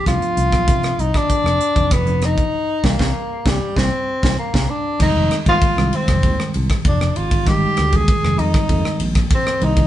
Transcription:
<<
  \new Staff \with { instrumentName = "Tenor saxophone" } { \time 4/4 \key c \dorian \tempo 4 = 97 f'4. ees'16 d'4~ d'16 b8 ees'8~ | ees'8 bes4 g8 c'4 bes8 d'8 | \key f \dorian ees'8. f'8. c'4 r8 d'8 f'8 | g'8. aes'8. ees'4 r8 c'8 ees'8 | }
  \new Staff \with { instrumentName = "Tine electric piano" } { \clef bass \time 4/4 \key c \dorian <f a b d'>4. r4. r16 <f a b d'>8 r16 | r8 <g bes c'>16 <g bes c'>16 r8 <g bes c'>16 r16 <g bes c'>16 r8 <g bes c'>16 r16 <g bes c'>16 r8 | \key f \dorian <ees g aes c'>8 r16 <ees g aes bes>8 <ees g aes c'>4. r4 r16 | <ees g aes ees'>8 r16 <ees g aes bes>8 <ees g aes c'>4. r8. <ees g bes d''>8 | }
  \new Staff \with { instrumentName = "Fretless electric bass" } { \clef bass \time 4/4 \key c \dorian c,16 r16 c,16 b,,16 c8 c,16 r8 f,,16 r16 f,,4~ f,,16 | r8 c,16 c,16 r8 c,16 r16 c,16 r8 c,16 r16 c,16 r8 | \key f \dorian f,,16 f,,16 r16 aes,,16 r16 c,16 r16 f,,16 ees,16 r16 c,16 r16 f,,8 aes,,8~ | aes,,8 d,8 r16 f,,16 f,16 r16 f,16 r16 bes,,8 r8 c,8 | }
  \new DrumStaff \with { instrumentName = "Drums" } \drummode { \time 4/4 <hh bd ss>16 hh16 hh16 <hh bd ss>16 <hh bd>16 <hh ss>16 hh16 <bd ss>16 <hh bd>16 ss16 hh16 <hh bd>16 <hh bd ss>16 hh16 <hh ss>16 <hh bd>16 | r8 <bd sn>16 <bd sn>16 r8 <bd sn>8 <bd sn>8. <bd sn>16 r16 <bd sn>8. | <cymc bd ss>8 <cymr ss>16 <bd cymr>16 <bd cymr>16 ss16 cymr16 <bd cymr ss>16 <bd cymr>16 ss16 cymr16 <bd cymr ss>16 <bd cymr>16 ss16 cymr16 <bd cymr>16 | <bd cymr ss>8 <cymr ss>16 <bd cymr>16 <bd cymr>16 ss16 cymr16 <bd cymr ss>16 <bd cymr>16 ss16 cymr16 <bd cymr ss>16 <bd cymr>16 ss16 cymr16 <bd cymr>16 | }
>>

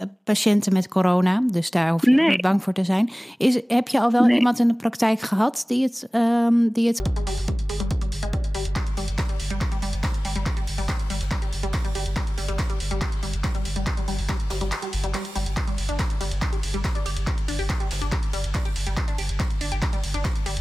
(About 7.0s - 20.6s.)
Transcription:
<<
  \new Staff \with { instrumentName = "Synth arpeggio sound" } { \clef bass \time 4/4 \key c \minor \tempo 4 = 141 r16 aes16 g16 r16 g16 r16 aes16 g16 r16 g16 r16 aes16 g16 r16 g16 r16 | g16 r16 g16 r16 g16 g16 r16 g16 r16 g16 g16 r16 g16 r16 g16 g16 | r16 g16 r16 g16 g16 r16 g16 r16 g16 g16 r16 g16 r16 g16 g16 r16 | g16 r16 g16 g16 r16 g16 r16 g16 g16 r16 g16 r16 g16 g16 r16 g16 |
r16 g16 g16 r16 g16 r16 g16 g16 r16 g16 r16 g16 g16 r16 g16 r16 | r16 g16 r16 d'16 g'16 r16 g16 r16 d'16 g'16 r16 g16 r16 d'16 g'16 r16 | g16 r16 d'16 g'16 r16 g16 r16 d'16 g'16 r16 g16 r16 d'16 g'16 r16 g16 | r16 d'16 g'16 r16 g16 r16 d'16 g'16 r16 g16 r16 d'16 g'16 r16 g16 r16 | }
  \new Staff \with { instrumentName = "Sub bass" } { \clef bass \time 4/4 \key c \minor r8 g,,16 g,,16 r8 g,,16 g,,16 r8 g,,16 g,,16 r8 g,,16 g,,16 | r8 g,,16 g,,16 r8 g,,16 g,,16 r8 g,,16 g,,16 r8 g,,16 g,,16 | r8 g,,16 g,,16 r8 g,,16 g,,16 r8 g,,16 g,,16 r8 g,,16 g,,16 | r8 g,,16 g,,16 r8 g,,16 g,,16 r8 g,,16 g,,16 r8 g,,16 g,,16 |
r8 g,,16 g,,16 r8 g,,16 g,,16 r8 g,,16 g,,16 r8 g,,16 g,,16 | r8 g,,16 g,,16 r8 g,,16 g,,16 r8 g,,16 g,,16 r8 g,,16 g,,16 | r8 g,,16 g,,16 r8 g,,16 g,,16 r8 g,,16 g,,16 r8 g,,16 g,,16 | r8 g,,16 g,,16 r8 g,,16 g,,16 r8 g,,16 g,,16 r8 g,,16 g,,16 | }
  \new DrumStaff \with { instrumentName = "Drums" } \drummode { \time 4/4 <hh bd>16 hh16 hho16 hho16 <hh bd>16 hh16 hho16 hh16 <hh bd>16 hh16 hho16 hh16 <hh bd>16 hh16 hho16 hh16 | <hc hh bd cymr>16 hh16 <hho cymr>16 hh16 <hc hh bd cymr sn>16 hh16 <hho cymr>16 hh16 <hc hh bd cymr>16 hh16 <hho cymr>16 <hh cymr>16 <hc hh bd cymr sn>16 <hh cymr>16 <hho cymr>16 hh16 | <hc hh bd cymr>16 <hh cymr>16 <hho cymr>16 hho16 <hc hh bd cymr sn>16 hh16 <hho cymr>16 <hh sn>16 <hc hh bd cymr>16 <hh cymr>16 <hho cymr>16 hh16 <hc hh hho bd sn>16 hh16 <hho cymr>16 hh16 | <hc hh bd cymr>16 hh16 <hho cymr>16 hh16 <hc hh bd cymr sn>16 hh16 <hho cymr>16 hh16 <hc hh bd cymr>16 hh16 <hho cymr>16 <hh cymr>16 <hc hh bd cymr sn>16 <hh cymr>16 <hho cymr>16 hh16 |
<hc hh bd cymr>16 <hh cymr>16 <hho cymr>16 hho16 <hc hh bd cymr sn>16 hh16 <hho cymr sn>16 <hh sn>16 <hc hh cymr sn>16 <hh cymr>16 <hho cymr>16 hh16 <hc hh hho sn>16 hh16 <hho cymr>16 hh16 | <hc hh bd cymr>16 hh16 <hho cymr>16 hh16 <hc hh bd cymr sn>16 hh16 <hho cymr>16 hh16 <hc hh bd cymr>16 hh16 <hho cymr>16 <hh cymr>16 <hc hh bd cymr sn>16 <hh cymr>16 <hho cymr>16 hh16 | <hc hh bd cymr>16 <hh cymr>16 <hho cymr>16 hho16 <hc hh bd cymr sn>16 hh16 <hho cymr sn>16 <hh sn>16 <hc hh bd cymr>16 <hh cymr>16 <hho cymr>16 hh16 <hc hh hho bd cymr sn>16 hh16 <hho cymr>16 hh16 | <hc hh bd cymr>16 hh16 <hho cymr>16 hh16 <hc hh bd cymr sn>16 hh16 <hho cymr>16 hh16 <hc hh bd cymr>16 hh16 <hho cymr>16 <hh cymr>16 <hc hh bd cymr sn>16 <hh cymr>16 <hho cymr>16 hh16 | }
>>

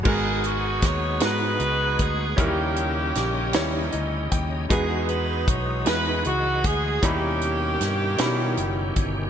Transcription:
<<
  \new Staff \with { instrumentName = "Saxophone section" } { \time 6/8 \key gis \minor \tempo 4. = 52 << { gis'8 fis'8 cis''8 b'4 gis'8 | g'2 r4 | gis'8 b'8 cis''8 b'8 fis'8 gis'8 | g'2~ g'8 r8 | } \\ { <b dis'>4. <dis' fis'>4. | <ais cis'>2 r4 | <b dis'>4. r4. | <ais cis'>2~ <ais cis'>8 r8 | } >> }
  \new Staff \with { instrumentName = "Grand piano" } { \time 6/8 \key gis \minor <gis b dis' fis' ais'>4 r8 <gis b dis' fis' ais''>4 r8 | <e g cis' dis' e' ais'>4 r8 <g cis' dis' e' cis''>4 r8 | <gis dis' fis' gis' b'>4 r8 <gis dis' e' fis' b'>4 r8 | <g cis' dis' e' b''>4 r8 <fis g cis' dis' e' b''>4 r8 | }
  \new Staff \with { instrumentName = "Grand piano" } { \clef bass \time 6/8 \key gis \minor gis,4. r4. | dis4. r8 dis''8 g''8 | e4. r4. | dis4. r4. | }
  \new Staff \with { instrumentName = "Tonewheel organ" } { \time 6/8 \key gis \minor <gis b fis' gis' a'>2. | <cis cis' g' dis''>2. | <e gis fis' dis''>2. | <b, dis cis' g'>2. | }
  \new Staff \with { instrumentName = "Fingered electric bass" } { \clef bass \time 6/8 \key gis \minor gis,,4 dis,8 gis,8 cis,8 d,8 | dis,4 ais,,8 dis,8 d,8 dis,8 | e,4 b,,8 e,8 cis,8 d,8 | dis,4 g,8 b,8 fis,,8 g,,8 | }
  \new DrumStaff \with { instrumentName = "Drums" } \drummode { \time 6/8 <cymc bd>8 hh8 <hh bd sn>8 <hh sn>8 hh8 <hh bd>8 | <hh bd>8 hh8 <hh sn>8 <hh sn>8 hh8 <hh bd>8 | <hh bd>8 hh8 <hh bd>8 <hh sn>8 hh8 <hh bd>8 | <hh bd>8 hh8 <hh sn>8 <hh sn>8 hh8 <hh bd>8 | }
>>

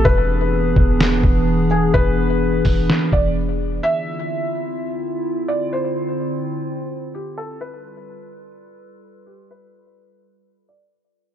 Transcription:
<<
  \new Staff \with { instrumentName = "Felt piano" } { \time 4/4 \key d \dorian \tempo 4 = 127 b'2.~ b'8 gis'8 | b'2~ b'8 d''8 r4 | e''2.~ e''8 d''8 | c''2. g'8 a'8 |
b'2.~ b'8 g'8 | b'2~ b'8 d''8 r4 | }
  \new Staff \with { instrumentName = "Ambient pad" } { \time 4/4 \key d \dorian <e b d' gis'>1~ | <e b d' gis'>1 | <d c' e' f'>1~ | <d c' e' f'>1 |
<g f' a' b'>1~ | <g f' a' b'>1 | }
  \new Staff \with { instrumentName = "808-style bass" } { \clef bass \time 4/4 \key d \dorian e,,4. e,,4 e,,4. | e,,4. e,,8 r8 e,,4. | r1 | r1 |
r1 | r1 | }
  \new DrumStaff \with { instrumentName = "Drums" } \drummode { \time 4/4 bd4 r8 bd8 sn8 bd8 r4 | bd4 r8 <hho bd>8 sn8 bd8 r4 | r4 r4 r4 r4 | r4 r4 r4 r4 |
r4 r4 r4 r4 | r4 r4 r4 r4 | }
>>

